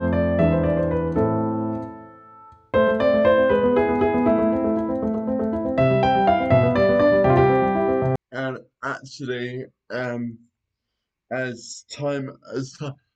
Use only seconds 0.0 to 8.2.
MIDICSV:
0, 0, Header, 1, 2, 480
1, 0, Start_track
1, 0, Key_signature, 0, "minor"
1, 0, Tempo, 518135
1, 1089, Time_signature, 6, 3, 24, 8
1, 3013, Tempo, 500835
1, 7714, End_track
2, 0, Start_track
2, 0, Title_t, "Grand piano"
2, 0, Program_c, 0, 0
2, 0, Note_on_c, 0, 41, 45
2, 0, Note_on_c, 0, 57, 34
2, 0, Note_on_c, 0, 60, 32
2, 0, Note_on_c, 0, 69, 32
2, 117, Note_on_c, 0, 74, 58
2, 329, Note_off_c, 0, 57, 0
2, 331, Note_off_c, 0, 60, 0
2, 334, Note_off_c, 0, 69, 0
2, 345, Note_off_c, 0, 41, 0
2, 359, Note_on_c, 0, 76, 64
2, 362, Note_off_c, 0, 74, 0
2, 363, Note_on_c, 0, 56, 28
2, 365, Note_on_c, 0, 40, 38
2, 373, Note_on_c, 0, 62, 28
2, 373, Note_on_c, 0, 64, 28
2, 481, Note_on_c, 0, 72, 42
2, 483, Note_off_c, 0, 76, 0
2, 588, Note_on_c, 0, 74, 57
2, 604, Note_off_c, 0, 72, 0
2, 712, Note_on_c, 0, 72, 43
2, 718, Note_off_c, 0, 74, 0
2, 840, Note_off_c, 0, 72, 0
2, 842, Note_on_c, 0, 71, 52
2, 988, Note_off_c, 0, 71, 0
2, 1049, Note_off_c, 0, 56, 0
2, 1054, Note_off_c, 0, 62, 0
2, 1054, Note_off_c, 0, 64, 0
2, 1066, Note_off_c, 0, 40, 0
2, 1072, Note_on_c, 0, 69, 52
2, 1077, Note_on_c, 0, 60, 29
2, 1078, Note_on_c, 0, 64, 29
2, 1081, Note_on_c, 0, 45, 35
2, 1588, Note_off_c, 0, 45, 0
2, 1658, Note_off_c, 0, 60, 0
2, 1659, Note_off_c, 0, 64, 0
2, 2287, Note_off_c, 0, 69, 0
2, 2535, Note_on_c, 0, 72, 76
2, 2543, Note_on_c, 0, 57, 50
2, 2649, Note_off_c, 0, 57, 0
2, 2663, Note_on_c, 0, 57, 38
2, 2680, Note_off_c, 0, 72, 0
2, 2780, Note_on_c, 0, 74, 76
2, 2782, Note_on_c, 0, 60, 41
2, 2786, Note_off_c, 0, 57, 0
2, 2903, Note_on_c, 0, 57, 36
2, 2904, Note_off_c, 0, 60, 0
2, 2992, Note_off_c, 0, 74, 0
2, 3008, Note_on_c, 0, 72, 72
2, 3013, Note_on_c, 0, 64, 35
2, 3024, Note_off_c, 0, 57, 0
2, 3131, Note_on_c, 0, 60, 36
2, 3141, Note_off_c, 0, 64, 0
2, 3245, Note_on_c, 0, 71, 69
2, 3251, Note_on_c, 0, 56, 49
2, 3253, Note_off_c, 0, 72, 0
2, 3254, Note_off_c, 0, 60, 0
2, 3371, Note_off_c, 0, 56, 0
2, 3378, Note_on_c, 0, 59, 40
2, 3492, Note_off_c, 0, 71, 0
2, 3502, Note_on_c, 0, 68, 72
2, 3504, Note_off_c, 0, 59, 0
2, 3507, Note_on_c, 0, 64, 39
2, 3621, Note_on_c, 0, 59, 37
2, 3628, Note_off_c, 0, 64, 0
2, 3716, Note_off_c, 0, 68, 0
2, 3739, Note_on_c, 0, 64, 39
2, 3739, Note_on_c, 0, 68, 70
2, 3745, Note_off_c, 0, 59, 0
2, 3864, Note_off_c, 0, 64, 0
2, 3866, Note_on_c, 0, 59, 37
2, 3977, Note_on_c, 0, 64, 67
2, 3978, Note_off_c, 0, 68, 0
2, 3981, Note_off_c, 0, 59, 0
2, 3984, Note_on_c, 0, 57, 53
2, 4086, Note_off_c, 0, 57, 0
2, 4101, Note_on_c, 0, 57, 38
2, 4225, Note_off_c, 0, 57, 0
2, 4230, Note_on_c, 0, 60, 39
2, 4345, Note_on_c, 0, 57, 36
2, 4349, Note_off_c, 0, 60, 0
2, 4449, Note_off_c, 0, 64, 0
2, 4464, Note_on_c, 0, 64, 40
2, 4468, Note_off_c, 0, 57, 0
2, 4580, Note_on_c, 0, 60, 38
2, 4588, Note_off_c, 0, 64, 0
2, 4706, Note_off_c, 0, 60, 0
2, 4712, Note_on_c, 0, 57, 42
2, 4812, Note_off_c, 0, 57, 0
2, 4826, Note_on_c, 0, 57, 39
2, 4949, Note_off_c, 0, 57, 0
2, 4950, Note_on_c, 0, 60, 43
2, 5065, Note_on_c, 0, 57, 39
2, 5071, Note_off_c, 0, 60, 0
2, 5188, Note_off_c, 0, 57, 0
2, 5193, Note_on_c, 0, 64, 37
2, 5309, Note_on_c, 0, 60, 40
2, 5313, Note_off_c, 0, 64, 0
2, 5425, Note_off_c, 0, 60, 0
2, 5432, Note_on_c, 0, 76, 76
2, 5435, Note_on_c, 0, 48, 51
2, 5544, Note_off_c, 0, 48, 0
2, 5551, Note_on_c, 0, 55, 41
2, 5643, Note_off_c, 0, 76, 0
2, 5672, Note_off_c, 0, 55, 0
2, 5674, Note_on_c, 0, 79, 77
2, 5678, Note_on_c, 0, 60, 41
2, 5790, Note_on_c, 0, 55, 41
2, 5794, Note_off_c, 0, 60, 0
2, 5883, Note_off_c, 0, 79, 0
2, 5908, Note_on_c, 0, 77, 73
2, 5910, Note_off_c, 0, 55, 0
2, 5913, Note_on_c, 0, 64, 39
2, 6029, Note_on_c, 0, 60, 38
2, 6031, Note_off_c, 0, 64, 0
2, 6048, Note_off_c, 0, 77, 0
2, 6130, Note_on_c, 0, 76, 74
2, 6140, Note_on_c, 0, 47, 51
2, 6142, Note_off_c, 0, 60, 0
2, 6252, Note_on_c, 0, 59, 43
2, 6254, Note_off_c, 0, 47, 0
2, 6275, Note_off_c, 0, 76, 0
2, 6370, Note_on_c, 0, 74, 80
2, 6378, Note_on_c, 0, 55, 41
2, 6379, Note_off_c, 0, 59, 0
2, 6498, Note_on_c, 0, 59, 42
2, 6501, Note_off_c, 0, 55, 0
2, 6586, Note_off_c, 0, 74, 0
2, 6600, Note_on_c, 0, 74, 77
2, 6602, Note_on_c, 0, 62, 42
2, 6621, Note_off_c, 0, 59, 0
2, 6718, Note_on_c, 0, 55, 42
2, 6733, Note_off_c, 0, 62, 0
2, 6747, Note_off_c, 0, 74, 0
2, 6838, Note_on_c, 0, 67, 76
2, 6840, Note_on_c, 0, 48, 52
2, 6845, Note_off_c, 0, 55, 0
2, 6890, Note_on_c, 0, 65, 63
2, 6911, Note_off_c, 0, 67, 0
2, 6959, Note_on_c, 0, 67, 83
2, 6960, Note_on_c, 0, 55, 44
2, 6962, Note_off_c, 0, 48, 0
2, 6971, Note_off_c, 0, 65, 0
2, 7075, Note_on_c, 0, 60, 44
2, 7092, Note_off_c, 0, 55, 0
2, 7194, Note_on_c, 0, 55, 40
2, 7210, Note_off_c, 0, 60, 0
2, 7322, Note_on_c, 0, 64, 46
2, 7329, Note_off_c, 0, 55, 0
2, 7448, Note_on_c, 0, 60, 42
2, 7453, Note_off_c, 0, 64, 0
2, 7577, Note_off_c, 0, 60, 0
2, 7580, Note_on_c, 0, 48, 48
2, 7694, Note_off_c, 0, 48, 0
2, 7714, Note_off_c, 0, 67, 0
2, 7714, End_track
0, 0, End_of_file